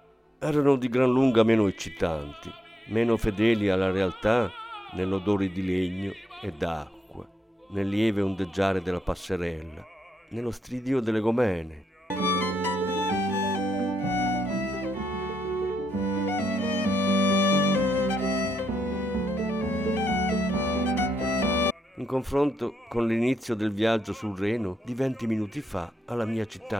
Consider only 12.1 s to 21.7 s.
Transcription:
12.10 12.20 F#2 medium
12.10 12.22 A3 soft
12.10 12.22 D4 medium
12.10 12.22 A4 medium
12.19 13.08 F#2 medium
12.19 13.13 A4 medium
12.19 12.41 D6 loud
12.35 12.59 C4 soft
12.41 12.59 C4 medium
12.41 12.49 C6 medium
12.50 12.74 A4 medium
12.64 12.89 C5 soft
12.64 12.72 B5 loud
12.81 13.05 A4 soft
12.87 13.05 C4 medium
12.87 13.10 A5 medium
12.96 13.11 D4 soft
13.09 14.00 G2 medium
13.09 13.58 G4 medium
13.09 13.31 G5 medium
13.27 13.51 B3 soft
13.32 13.50 B3 medium
13.32 13.56 A5 medium
13.42 13.66 D5 soft
13.55 14.51 D4 medium
13.55 13.81 B4 soft
13.55 13.79 G5 medium
13.73 13.97 D5 soft
13.80 13.97 B3 medium
13.88 14.03 D4 soft
14.02 14.48 B1 medium
14.02 14.45 F#5 medium
14.18 14.43 B3 soft
14.26 14.43 D4 soft
14.34 14.48 D4 soft
14.34 14.48 D5 soft
14.48 14.95 C2 soft
14.48 14.96 E4 soft
14.48 14.86 E5 medium
14.65 14.90 G3 soft
14.73 14.91 G4 soft
14.81 14.95 E4 soft
14.81 14.96 C5 soft
14.81 14.96 C5 medium
14.96 15.90 D2 soft
14.96 15.67 F#4 soft
14.96 15.67 A4 medium
15.13 15.39 F#3 soft
15.21 15.39 F#4 soft
15.29 15.54 A4 soft
15.45 15.70 F#4 soft
15.45 15.71 F#4 soft
15.61 15.87 A4 soft
15.70 15.93 A4 soft
15.78 15.93 D4 soft
15.91 16.38 G2 medium
15.91 16.40 G3 soft
15.91 16.41 D4 medium
15.91 16.29 B4 medium
16.17 16.37 D4 soft
16.17 16.37 B4 soft
16.27 16.40 F#5 medium
16.38 16.83 G2 medium
16.38 16.87 A#3 medium
16.38 16.86 C#4 medium
16.38 16.61 E5 medium
16.61 16.82 C#4 soft
16.61 16.82 A#4 medium
16.61 16.86 D#5 medium
16.84 17.73 G2 medium
16.84 18.68 G3 medium
16.84 17.75 B3 medium
16.84 17.76 D5 loud
17.07 17.43 G3 medium
17.30 17.50 B3 medium
17.30 17.50 G4 medium
17.52 17.75 D3 medium
17.75 18.65 C2 medium
17.75 18.69 C4 medium
17.75 18.09 C5 loud
17.98 18.35 G3 medium
18.09 18.14 G5 medium
18.20 18.42 C4 soft
18.20 18.42 G4 soft
18.20 18.60 E5 loud
18.45 18.68 G2 soft
18.58 18.68 C5 medium
18.67 19.13 D2 medium
18.67 19.16 G3 soft
18.67 19.16 B3 medium
18.67 19.28 B4 medium
18.92 19.12 B3 soft
18.92 19.13 G4 soft
19.14 19.60 D2 soft
19.14 19.41 F#3 soft
19.14 20.52 A3 medium
19.27 19.39 C5 medium
19.38 19.59 A3 soft
19.38 19.59 A4 soft
19.38 19.51 E5 medium
19.49 19.62 D5 medium
19.60 20.07 E2 medium
19.60 20.09 G3 medium
19.60 19.98 C#5 medium
19.86 20.06 A3 soft
19.86 20.06 A4 medium
19.96 20.08 G5 medium
20.07 20.52 D2 medium
20.07 20.53 F#3 medium
20.07 20.30 F#5 medium
20.29 20.51 A3 soft
20.29 20.51 A4 medium
20.29 20.52 E5 medium
20.52 20.96 D2 medium
20.52 21.71 G3 medium
20.52 20.99 B3 medium
20.52 20.85 D5 medium
20.75 20.95 B3 medium
20.75 20.95 G4 soft
20.86 20.90 G5 medium
20.97 21.41 C2 medium
20.97 21.43 C4 medium
20.97 21.05 F#5 loud
21.19 21.40 C4 medium
21.19 21.41 G4 medium
21.19 21.44 E5 loud
21.41 21.71 D2 medium
21.41 21.71 B3 medium
21.41 21.71 D5 loud
21.65 21.71 B3 medium
21.65 21.71 G4 medium

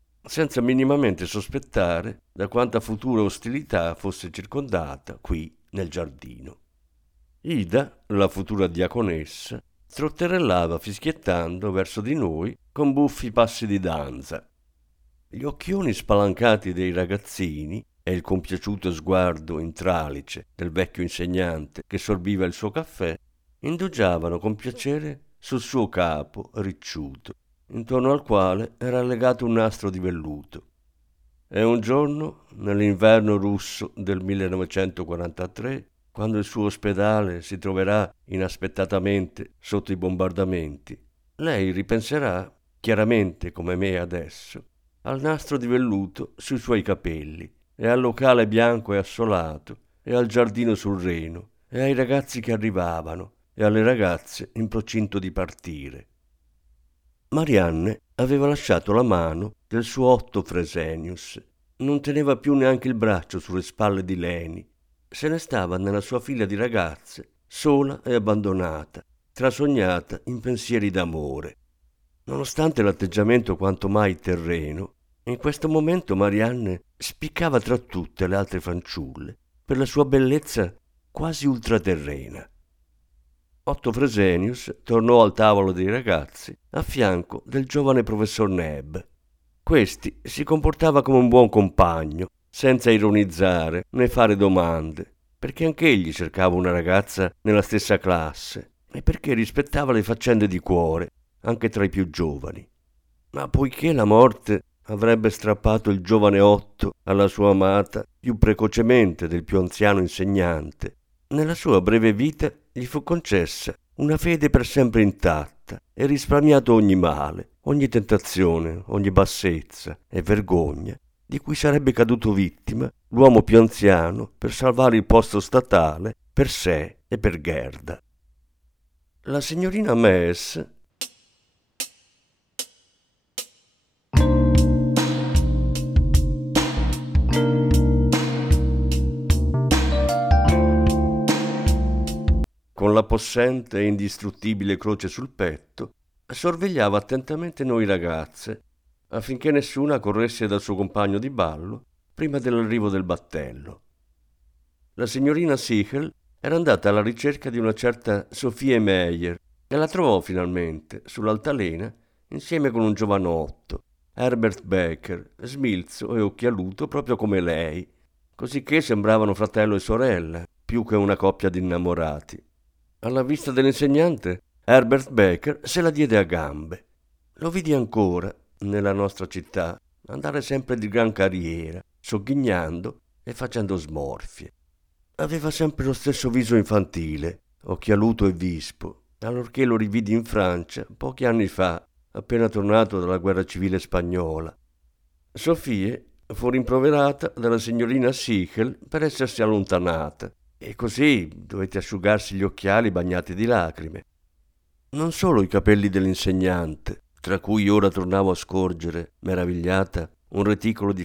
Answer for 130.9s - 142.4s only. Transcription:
131.01 closed hi-hat soft
131.80 closed hi-hat medium
132.59 closed hi-hat medium
133.38 closed hi-hat medium
134.13 134.75 C2 loud
134.13 137.27 C3 medium
134.13 137.28 A#3 medium
134.13 137.29 D4 medium
134.13 kick loud
134.13 closed hi-hat medium
134.19 137.29 D#4 medium
134.19 137.30 C5 medium
134.55 kick medium
134.55 closed hi-hat medium
134.79 134.86 A#1 soft
134.96 snare loud
134.96 closed hi-hat medium
135.35 135.71 A#1 medium
135.35 kick medium
135.35 closed hi-hat medium
135.75 135.84 G1 soft
135.75 closed hi-hat medium
135.96 136.33 G1 medium
135.96 kick medium
136.14 kick medium
136.14 closed hi-hat medium
136.54 136.63 A#1 soft
136.54 snare medium
136.54 closed hi-hat medium
136.77 136.92 A#1 medium
136.92 closed hi-hat medium
137.15 137.31 B1 medium
137.15 kick medium
137.29 140.42 C3 medium
137.29 140.43 A#3 medium
137.29 140.44 D4 medium
137.29 closed hi-hat medium
137.35 140.45 D#4 medium
137.35 140.46 A#4 medium
137.71 138.08 C2 medium
137.71 kick medium
137.71 closed hi-hat medium
138.12 snare loud
138.12 closed hi-hat medium
138.51 139.09 C2 medium
138.51 kick medium
138.51 closed hi-hat medium
138.91 closed hi-hat medium
139.30 139.51 D2 medium
139.30 kick medium
139.30 closed hi-hat medium
139.54 139.69 C3 medium
139.71 140.06 C2 loud
139.71 snare medium
139.71 closed hi-hat medium
139.92 140.08 D5 medium
140.08 140.30 F5 medium
140.08 closed hi-hat soft
140.31 140.47 C#2 medium
140.31 140.69 G5 medium
140.31 kick medium
140.45 142.44 D3 medium
140.45 142.44 A3 medium
140.45 142.44 E4 medium
140.45 kick loud
140.45 closed hi-hat medium
140.49 141.06 D2 loud
140.49 142.44 F4 medium
140.49 142.44 C5 medium
140.87 kick medium
140.87 closed hi-hat medium
141.11 141.18 C2 soft
141.28 snare loud
141.28 closed hi-hat medium
141.67 142.03 C2 medium
141.67 kick medium
141.67 closed hi-hat medium
142.07 142.16 A1 soft
142.07 closed hi-hat medium
142.28 142.44 A1 medium
142.28 kick medium

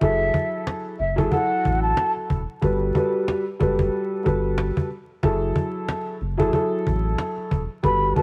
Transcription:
0.01 0.30 F#1 loud
0.01 0.92 F#3 medium
0.01 0.92 E4 medium
0.01 0.93 G#4 medium
0.01 0.93 A4 loud
0.01 0.62 E5 loud
0.01 cajon bass loud
0.34 cajon bass loud
0.67 cajon slap loud
0.99 1.28 F#1 medium
0.99 1.16 E5 medium
0.99 cajon slap medium
1.16 1.29 F#3 loud
1.16 1.30 E4 medium
1.16 1.36 G#4 medium
1.16 1.31 A4 loud
1.16 cajon bass medium
1.31 2.37 F#3 medium
1.31 2.37 E4 medium
1.31 2.38 F#4 medium
1.31 2.38 A4 loud
1.31 1.79 F#5 medium
1.31 cajon bass loud
1.65 1.94 A1 medium
1.65 cajon bass loud
1.82 2.12 A5 medium
1.82 cajon slap soft
1.97 cajon slap loud
2.16 cajon slap soft
2.30 2.46 E1 medium
2.30 cajon bass loud
2.61 2.91 G1 loud
2.61 2.92 G3 loud
2.61 2.92 F#4 medium
2.61 2.93 A4 medium
2.61 2.93 B4 loud
2.61 cajon bass loud
2.94 3.41 G3 loud
2.94 3.41 F#4 medium
2.94 3.42 A4 medium
2.94 3.42 B4 loud
2.94 cajon bass loud
3.28 cajon slap loud
3.59 3.89 F#1 loud
3.59 4.20 G3 loud
3.59 4.21 F#4 medium
3.59 4.21 A4 medium
3.59 4.21 B4 loud
3.59 cajon bass loud
3.79 cajon bass loud
3.93 cajon slap soft
4.24 4.71 G1 loud
4.24 4.85 G3 medium
4.24 4.85 F#4 medium
4.24 4.86 A4 medium
4.24 4.86 B4 loud
4.24 cajon bass loud
4.44 cajon slap soft
4.58 cajon slap loud
4.77 cajon bass loud
4.90 cajon slap soft
5.23 5.52 F#1 loud
5.23 6.14 F#3 medium
5.23 6.14 E4 medium
5.23 6.14 G#4 medium
5.23 6.15 A4 loud
5.23 cajon bass loud
5.56 cajon bass loud
5.89 cajon slap loud
6.21 6.50 F#1 medium
6.21 cajon slap medium
6.38 6.51 F#3 loud
6.38 6.52 E4 medium
6.38 6.52 G#4 medium
6.38 6.53 A4 loud
6.38 cajon bass loud
6.52 7.59 F#3 medium
6.52 7.59 E4 medium
6.52 7.59 G#4 medium
6.52 7.60 A4 loud
6.52 cajon bass loud
6.87 7.16 A1 medium
6.87 cajon bass loud
7.05 cajon slap soft
7.18 cajon slap loud
7.38 cajon slap soft
7.51 7.68 E1 medium
7.51 cajon bass loud
7.83 8.13 G1 loud
7.83 8.14 G3 medium
7.83 8.14 F#4 medium
7.83 8.14 A4 medium
7.83 8.15 B4 loud
7.83 8.14 B5 loud
7.83 cajon bass loud
8.15 8.22 G3 loud
8.15 8.22 F#4 medium
8.15 8.22 A4 medium
8.15 8.22 B4 loud
8.15 8.22 A5 medium
8.15 cajon bass loud

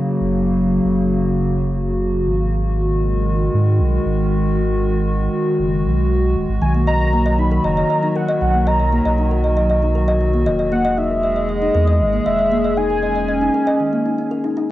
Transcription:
0.00 2.47 C#3 medium
0.00 2.47 F#3 medium
0.00 2.47 A#3 medium
0.00 10.68 F#4 medium
0.21 0.79 F#1 loud
0.85 2.27 F#1 medium
2.26 3.49 G#1 loud
2.51 6.58 D#3 medium
2.51 6.58 G#3 medium
3.54 3.81 G#2 loud
3.80 3.99 B1 medium
4.05 5.28 G#1 loud
5.59 5.86 F#1 medium
5.85 6.35 B1 loud
6.36 6.46 D#1 loud
6.49 6.58 G#1 loud
6.62 7.59 B1 loud
6.62 6.66 D#3 medium
6.62 10.68 D#3 medium
6.62 10.68 F#3 medium
6.62 6.73 G#5 loud
6.75 6.82 A#3 medium
6.87 6.92 D#5 medium
6.87 7.40 A#5 loud
7.00 7.11 D#5 medium
7.13 7.17 A#3 medium
7.26 7.33 D#5 loud
7.39 7.46 D#4 medium
7.39 7.66 B5 loud
7.52 7.59 A#4 medium
7.64 7.83 F#1 loud
7.64 7.72 D#5 medium
7.64 8.17 A#5 loud
7.77 7.81 D#5 medium
7.90 7.97 D#5 medium
8.03 8.07 D#4 medium
8.15 8.20 A#4 medium
8.15 8.41 F#5 loud
8.28 8.39 D#5 loud
8.41 9.00 B1 loud
8.41 8.46 D#3 medium
8.41 8.68 F#5 medium
8.54 8.61 A#3 medium
8.67 8.71 D#5 loud
8.67 9.44 A#5 loud
8.80 8.91 D#5 medium
8.92 8.97 A#3 loud
9.05 10.48 B1 medium
9.05 9.13 D#5 loud
9.18 9.25 D#4 medium
9.31 9.38 A#4 medium
9.44 9.51 D#5 medium
9.57 9.61 D#5 medium
9.69 9.77 D#5 medium
9.82 9.87 D#4 medium
9.95 9.99 A#4 medium
10.08 10.19 D#5 loud
10.21 10.25 D#3 medium
10.34 10.41 A#3 medium
10.46 11.69 E1 loud
10.46 10.51 D#5 loud
10.59 10.70 D#5 medium
10.72 14.71 G#3 medium
10.72 10.76 A#3 loud
10.72 14.71 G#4 medium
10.72 10.99 F#5 loud
10.85 10.92 D#5 loud
10.98 11.05 D#4 medium
10.98 11.50 E5 loud
11.11 11.18 A#4 medium
11.23 11.31 D#5 medium
11.36 11.40 D#5 medium
11.49 12.25 D#5 loud
11.49 11.56 D#5 medium
11.62 11.66 D#4 medium
11.75 12.02 E2 loud
11.75 11.79 A#4 medium
11.88 11.98 D#5 loud
12.00 12.19 G#1 medium
12.00 12.05 D#3 medium
12.13 12.20 A#3 medium
12.26 13.49 E1 medium
12.26 12.30 D#5 loud
12.26 12.79 E5 loud
12.39 12.50 D#5 medium
12.52 12.56 A#3 loud
12.64 12.72 D#5 loud
12.77 14.71 C#4 medium
12.77 12.84 D#4 medium
12.77 14.31 G#5 loud
12.90 12.97 A#4 medium
13.03 13.10 D#5 medium
13.16 13.20 D#5 medium
13.29 13.36 D#5 medium
13.41 13.46 D#4 medium
13.54 13.58 A#4 medium
13.67 13.78 D#5 loud
13.80 13.84 D#3 medium
13.93 14.00 A#3 medium
14.05 14.13 D#4 medium
14.18 14.25 C#4 medium
14.31 14.38 A#4 medium
14.44 14.51 D#4 medium
14.57 14.61 D#4 loud

